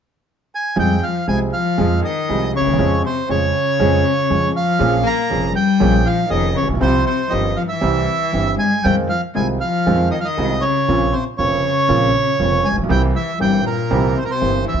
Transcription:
0.55 bandoneon G#5
0.76 grand piano F2 F3 G#3 C4 G#4, upright bass F2, cello G3, bandoneon G5
1.02 cello F3, bandoneon F5
1.27 grand piano C2 C3 F3 G#3 C4 G#4, upright bass C2, cello G#3, bandoneon G#5
1.51 cello F3, bandoneon F5
1.78 grand piano F2 F3 G#3 C4 G#4, upright bass F2
2.02 cello D#3, bandoneon D#5
2.29 grand piano C2 C3 F3 G#3 C4 G#4, upright bass C2
2.52 cello C#3, bandoneon C#5
2.60 upright bass D2, grand piano D2
2.67 grand piano D#2, upright bass D#2
2.73 upright bass E2, grand piano E2
2.79 upright bass F2, grand piano F2 F3 G#3 C#4 G#4
3.03 cello C3, bandoneon C5
3.29 grand piano F2 F3 G#3 C#4 G#4, upright bass F2, cello C#3, bandoneon C#5
3.80 grand piano F2 F3 G#3 C#4 G#4, upright bass F2
4.30 grand piano F2 F3 G#3 C#4 G#4, upright bass F2
4.53 cello F3, bandoneon F5
4.79 grand piano A#1 A#2 F3 A#3 C#4 G#4, upright bass A#1
5.03 cello A#3, bandoneon A#5
5.30 grand piano F1 F2 F3 A#3 C#4 G#4, upright bass F1
5.53 cello G3, bandoneon G5
5.80 grand piano A#1 A#2 F3 A#3 C#4 G#4, upright bass A#1
6.04 cello F3, bandoneon F5
6.29 grand piano F1 F2 F3 A#3 C#4 G#4, upright bass F1, cello D#3, bandoneon D#5
6.54 cello C#3, bandoneon C#5
6.62 upright bass A1, grand piano A1
6.68 grand piano A#1, upright bass A#1
6.74 grand piano B1, upright bass B1
6.78 grand piano C2 C3 F3 G3 C4 G4, upright bass C2, cello C3, bandoneon C5
7.04 cello C3, bandoneon C5
7.30 grand piano G1 G2 F3 G3 C4 G4, upright bass G1, cello D#3, bandoneon D#5
7.56 cello F3, bandoneon F5
7.68 cello E3, bandoneon E5
7.81 grand piano C2 C3 E3 G3 C4 G4, upright bass C2
8.32 grand piano G1 G2 E3 G3 C4 G4, upright bass G1
8.56 cello G#3, bandoneon G#5
8.82 grand piano F2 D#3 F3 G#3 C4 F4, upright bass F2, cello G3, bandoneon G5
9.09 cello F3, bandoneon F5
9.34 grand piano C2 C3 D#3 G#3 C4 F4, upright bass C2, cello G#3, bandoneon G#5
9.61 cello F3, bandoneon F5
9.86 upright bass F2, grand piano F2 D#3 F3 G#3 C4 F4
10.11 cello D#3, bandoneon D#5
10.20 cello F3, bandoneon F5
10.25 cello D#3, bandoneon D#5
10.37 grand piano C2 C3 D#3 G#3 C4 F4, upright bass C2
10.61 cello C#3, bandoneon C#5
10.88 upright bass A#1, grand piano A#1 A#2 C#3 A#3 C4 F4
11.11 cello C3, bandoneon C5
11.38 grand piano F1 F2 C#3 A#3 C4 F4, upright bass F1, cello C#3, bandoneon C#5
11.88 grand piano A#1 A#2 C#3 A#3 C4 F4, upright bass A#1
12.39 upright bass F1, grand piano F1 F2 C#3 A#3 C4 F4
12.63 cello G#3, bandoneon G#5
12.71 grand piano A1, upright bass A1
12.76 grand piano A#1, upright bass A#1
12.83 grand piano B1, upright bass B1
12.89 grand piano C2 C3 E3 A#3 C4 G4, upright bass C2, cello G3, bandoneon G5
13.14 cello E3, bandoneon E5
13.40 grand piano G1 G2 E3 A#3 C4 G4, upright bass G1, cello G3, bandoneon G5
13.64 cello A#2, bandoneon A#4
13.91 grand piano C2 C3 E3 A#3 C4 G4, upright bass C2
14.15 cello C3, bandoneon C5
14.22 cello A#2, bandoneon A#4
14.28 cello C3, bandoneon C5
14.41 grand piano G1 G2 E3 A#3 C4 G4, upright bass G1
14.66 cello E3, bandoneon E5
14.73 grand piano D2, upright bass D2

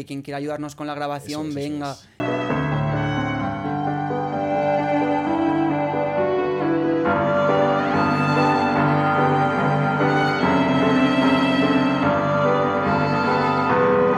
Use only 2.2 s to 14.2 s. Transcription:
Already playing: grand piano B1 B2 D4, violin E5
2.28 grand piano B3
2.47 grand piano D2, cello A3, viola C4
2.72 grand piano A2
2.93 grand piano D4, violin F#5
3.17 grand piano C4
3.40 grand piano G2, violin G5
3.64 grand piano D3
3.87 grand piano D4
4.10 grand piano B3
4.33 grand piano G2, cello G3, viola D4
4.55 grand piano D3
4.79 grand piano D4
5.01 grand piano B3
5.25 grand piano G2, viola E4
5.47 grand piano D3
5.69 grand piano D4, viola D4
5.93 grand piano B3
6.16 grand piano G2, cello G3, viola F#4, violin B4
6.38 grand piano D3
6.62 grand piano D4, viola E4
6.83 grand piano B3
7.05 grand piano G1 G2, cello D3, viola B3, violin D5
7.48 grand piano B3 D4 G4
7.93 grand piano G1 G2, violin A5
8.36 grand piano B3 D4 G4
8.76 grand piano G1 G2, violin G5
9.18 grand piano B3 D4 G4
9.57 grand piano G1 G2
9.99 grand piano B3 D4 G4, violin F#5
10.39 grand piano F#1 F#2, viola C4, violin E5
10.82 grand piano C4 D4 A4
11.21 grand piano F#1 F#2
11.62 grand piano C4 D4 A4
12.02 grand piano G1 G2, cello D3, viola B3, violin D5
12.45 grand piano B3 G4 B4
12.85 grand piano G1 G2, violin A4
13.27 grand piano B3 G4 B4
13.69 grand piano E1 E2, cello G3, violin B4
14.13 grand piano B3 G4 B4

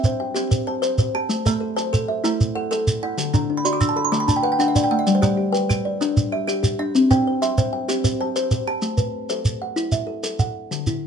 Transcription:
Already playing: kalimba C5 E5
0.04 kalimba C5, shekere
0.20 kalimba G5
0.34 kalimba C4 G4, shekere
0.51 kalimba C5, shekere
0.67 kalimba C5 A5
0.82 kalimba C5, shekere
0.98 kalimba C5, shekere
1.15 kalimba G4 A5
1.29 kalimba A3, shekere
1.45 kalimba A3 A4 E5, shekere
1.60 kalimba A4
1.76 kalimba C5 A5, shekere
1.93 kalimba A4, shekere
2.08 kalimba E5
2.24 kalimba A3 E4, shekere
2.41 shekere
2.55 kalimba A4 F#5
2.71 kalimba A4, shekere
2.87 shekere
3.03 kalimba E4 F#5
3.18 kalimba D3, shekere
3.34 kalimba D3 D4, shekere
3.50 kalimba D4
3.57 kalimba B5
3.65 kalimba F#4 D5 C6, shekere
3.73 kalimba D6
3.81 kalimba D4 E6, shekere
3.89 kalimba A5
3.96 kalimba A4 B5
4.05 kalimba C6
4.12 kalimba D3 A3 D6, shekere
4.20 kalimba B5
4.28 kalimba D4 A5, shekere
4.36 kalimba G5
4.43 kalimba B4 F#5
4.52 kalimba G5
4.59 kalimba D4 F#5, shekere
4.68 kalimba E5
4.75 kalimba D4 D5, shekere
4.84 kalimba G5
4.91 kalimba A3 F#5
4.99 kalimba E5
5.07 kalimba G3 D5, shekere
5.15 kalimba C5
5.22 kalimba G3 G4 D5, shekere
5.37 kalimba G4
5.52 kalimba B4 G5, shekere
5.69 kalimba G4, shekere
5.85 kalimba D5
6.01 kalimba G3 D4, shekere
6.17 shekere
6.32 kalimba G4 E5
6.47 kalimba G4, shekere
6.63 kalimba G4, shekere
6.79 kalimba D4 E5
6.95 kalimba C4, shekere
7.11 kalimba C4 C5 G5, shekere
7.27 kalimba C5
7.42 kalimba E5 C6, shekere
7.58 kalimba C5, shekere
7.73 kalimba G5
7.88 kalimba C4 G4, shekere
8.04 kalimba C5, shekere
8.21 kalimba C5 A5
8.36 kalimba C5, shekere
8.51 kalimba C5, shekere
8.67 kalimba G4 A5
8.82 kalimba A3, shekere
8.97 kalimba B4, shekere
9.29 kalimba A4 C5, shekere
9.45 shekere
9.62 kalimba F#5
9.76 kalimba E4, shekere
9.92 kalimba E5, shekere
10.07 kalimba A4
10.23 kalimba A4, shekere
10.39 kalimba F#5, shekere
10.71 kalimba D3, shekere
10.87 kalimba E4, shekere

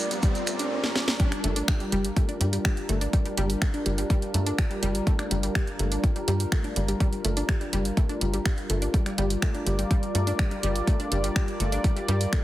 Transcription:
Already playing: analog synth pad G3 F4 A#4 D5, riser
0.11 synth pluck G3, closed hi-hat, shekere
0.22 synth pluck G3, kick, closed hi-hat, shekere
0.35 closed hi-hat, shekere
0.47 synth pluck A3, finger snap, closed hi-hat, shekere
0.59 synth pluck D4, closed hi-hat, shekere
0.84 snare
0.96 snare
1.08 snare
1.20 analog synth pad G3 D4 F4 A#4, synth pluck G3 G4, kick, closed hi-hat
1.32 finger snap, closed hi-hat
1.44 analog synth bass G1, synth pluck A3 A4, closed hi-hat
1.56 synth pluck D4 D5, closed hi-hat
1.68 synth pluck G3 G4, finger snap, kick, closed hi-hat
1.80 synth pluck G3 G4, closed hi-hat
1.92 analog synth bass G1, synth pluck G3 G4, closed hi-hat
2.05 closed hi-hat
2.17 synth pluck A3 A4, kick, closed hi-hat
2.29 synth pluck D4 D5, closed hi-hat
2.41 analog synth bass G2, synth pluck G3 G4, closed hi-hat
2.53 synth pluck G3 G4, closed hi-hat
2.65 synth pluck G3 G4, finger snap, kick, closed hi-hat
2.77 closed hi-hat
2.89 analog synth bass G1, synth pluck A3 A4, closed hi-hat
3.01 synth pluck D4 D5, closed hi-hat
3.13 synth pluck G3 G4, kick, closed hi-hat
3.25 synth pluck G3 G4, closed hi-hat
3.37 analog synth bass G1, synth pluck G3 G4, closed hi-hat
3.50 closed hi-hat
3.62 synth pluck A3 A4, finger snap, kick, closed hi-hat
3.74 synth pluck D4 D5, closed hi-hat
3.86 analog synth bass G1, synth pluck G3 G4, closed hi-hat
3.98 synth pluck G3 G4, closed hi-hat
4.10 synth pluck G3 G4, kick, closed hi-hat
4.22 closed hi-hat
4.34 analog synth bass G2, synth pluck A3 A4, closed hi-hat
4.46 synth pluck D4 D5, closed hi-hat
4.58 synth pluck G3 G4, finger snap, kick, closed hi-hat
4.71 synth pluck G3 G4, closed hi-hat
4.83 analog synth bass G1, synth pluck G3 G4, closed hi-hat
4.95 closed hi-hat
5.07 synth pluck A3 A4, kick, closed hi-hat
5.19 synth pluck D4 D5, finger snap, closed hi-hat
5.31 analog synth bass G1, synth pluck G3 G4, closed hi-hat
5.43 synth pluck G3 G4, closed hi-hat
5.55 synth pluck G3 G4, finger snap, kick, closed hi-hat
5.67 closed hi-hat
5.79 analog synth bass G1, synth pluck A3 A4, closed hi-hat
5.92 synth pluck D4 D5, closed hi-hat
6.04 synth pluck G3 G4, kick, closed hi-hat
6.16 synth pluck G3 G4, closed hi-hat
6.28 analog synth bass G2, synth pluck G3 G4, closed hi-hat
6.40 closed hi-hat
6.52 synth pluck A3 A4, finger snap, kick, closed hi-hat
6.64 synth pluck D4 D5, closed hi-hat
6.76 analog synth bass G1, synth pluck G3 G4, closed hi-hat
6.88 synth pluck G3 G4, closed hi-hat
7.00 synth pluck G3 G4, kick, closed hi-hat
7.13 closed hi-hat
7.25 analog synth bass G1, synth pluck A3 A4, closed hi-hat
7.37 synth pluck D4 D5, closed hi-hat
7.49 synth pluck G3 G4, finger snap, kick, closed hi-hat
7.61 synth pluck G3 G4, closed hi-hat
7.73 analog synth bass G1, synth pluck G3 G4, closed hi-hat
7.85 closed hi-hat
7.97 synth pluck A3 A4, kick, closed hi-hat
8.09 synth pluck D4 D5, closed hi-hat
8.21 analog synth bass G1, synth pluck G3 G4, closed hi-hat
8.34 synth pluck G3 G4, closed hi-hat
8.46 synth pluck G3 G4, finger snap, kick, closed hi-hat
8.58 closed hi-hat
8.70 analog synth bass G1, synth pluck A3 A4, closed hi-hat
8.82 synth pluck D4 D5, closed hi-hat
8.94 synth pluck G3 G4, analog synth pad G3 A#4 D5, kick, closed hi-hat
9.06 synth pluck G3 G4, finger snap, closed hi-hat
9.18 analog synth bass G1, synth pluck G3 G4, closed hi-hat
9.30 closed hi-hat
9.42 synth pluck A3 A4, finger snap, kick, closed hi-hat
9.54 synth pluck D4 D5, closed hi-hat
9.66 analog synth bass G1, synth pluck G3 G4, closed hi-hat
9.79 synth pluck G3 G4, closed hi-hat
9.91 synth pluck G3 G4, kick, closed hi-hat
10.03 closed hi-hat
10.15 analog synth bass G2, synth pluck A3 A4, closed hi-hat
10.27 synth pluck D4 D5, closed hi-hat
10.39 synth pluck G3 G4, finger snap, kick, closed hi-hat
10.51 synth pluck G3 G4, closed hi-hat
10.63 analog synth bass G1, synth pluck G3 G4, closed hi-hat
10.76 closed hi-hat
10.87 synth pluck A3 A4, kick, closed hi-hat
11.00 synth pluck D4 D5, closed hi-hat
11.12 analog synth bass G1, synth pluck G3 G4, closed hi-hat
11.24 synth pluck G3 G4, closed hi-hat
11.36 synth pluck G3 G4, finger snap, kick, closed hi-hat
11.48 closed hi-hat
11.60 analog synth bass G1, synth pluck A3 A4, closed hi-hat
11.72 synth pluck D4 D5, closed hi-hat
11.84 synth pluck G3 G4, kick, closed hi-hat
11.96 synth pluck G3 G4, closed hi-hat
12.08 analog synth bass G2, synth pluck G3 G4, closed hi-hat
12.21 closed hi-hat
12.33 synth pluck A3 A4, finger snap, kick, closed hi-hat

